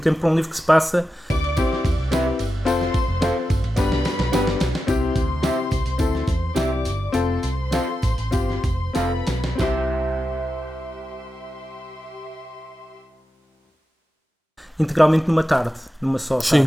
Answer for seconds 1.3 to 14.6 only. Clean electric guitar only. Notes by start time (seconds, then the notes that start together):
2.12 G4 C5 E5
3.22 A4 C5 F5
4.33 D4 G4 B4
5.43 G4 C5 E5
6.56 G4 C5 E5
7.73 A4 C5 F5
8.95 A4 C5 F5
9.58 G4 C5
9.63 E5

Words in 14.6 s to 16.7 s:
integralmente numa tarde, numa só Sim.